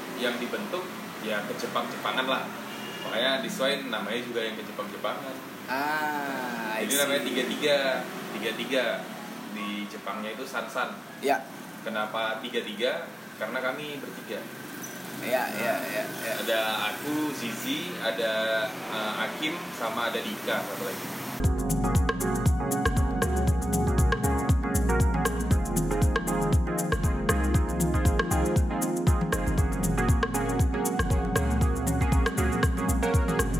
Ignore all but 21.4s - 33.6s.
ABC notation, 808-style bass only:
X:1
M:4/4
L:1/16
Q:"Swing 16ths" 1/4=118
K:Gblyd
V:1 name="808-style bass" clef=bass
G,,,8 z3 G,,,3 D,,2- | D,,4 B,,, z D,, z3 B,,,6 | F,,,8 z3 F,,,3 C,,2- | C,,4 A,,, z C,, z6 z F,,, F,,, |
G,,,8 z3 G,,,3 D,,2- | D,,4 B,,, z D,, z3 B,,, z3 G,,,2 |]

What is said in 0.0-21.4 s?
yang dibentuk ya ke Jepang-Jepangan lah. Makanya desain namanya juga yang ke Jepang-Jepangan. Ah, Jadi namanya tiga tiga, tiga tiga di Jepangnya itu Sansan. Ya, Kenapa tiga tiga? Karena kami bertiga. Ya, ya, ya, ya. Ada aku, Zizi, ada uh, Akim, sama ada Dika satu lagi.